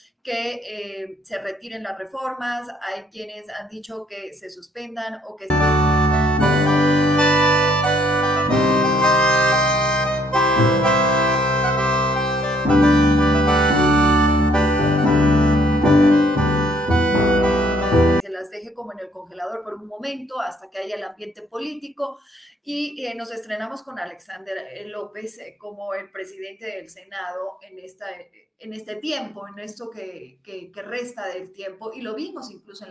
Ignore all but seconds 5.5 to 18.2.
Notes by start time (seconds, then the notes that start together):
Already playing: D2 D3 F#3 A3 F#4 A4
5.60 F#4 A4 D5
6.13 E5
6.39 G1 G2 D3 G3 B3 B4 D5 F#5
6.43 G4
6.66 B4 D5 G5
7.18 D5 A5
7.83 B4 D5 F#5
8.23 G5
8.36 E5
8.48 C2 C3 D#3 G3 C4 G4 C5 D#5
8.52 G4
8.84 G5
9.02 D#5 G5 C6
10.06 D#5
10.32 E4 G4 C5
10.56 C2 C3 E3 G3 C4
10.60 G4
10.84 C5 E5 G5
11.64 C5 F#5
11.77 G4 C5 E5
12.16 G5
12.43 D5
12.65 D2 D3 G3 B3 E5
12.69 G4 B4
12.81 B4 D5 G5
13.21 D5
13.34 E5
13.47 A4 D5 F#5
13.70 D2 D3 F#3 A3 F#4
14.28 D5
14.53 D4 G4 B4
14.78 G1 G2 D3 G3 B3 G4
14.98 F#5
15.03 D2 D3 G3 B3 G4 B4 E5
15.07 G4
15.83 G1 G2 D3 G3 B3 G4 B4 D5
16.11 C5
16.35 D2 D3 G3 B3 D4 G4 B4
16.88 E2 E3 G3 B3 G4 B4 F#5
17.13 B1 B2 E3 G3 B3 G4
17.43 G4 B4 E5
17.81 G4 B4 D5
17.91 E2 E3 G3 B3 G4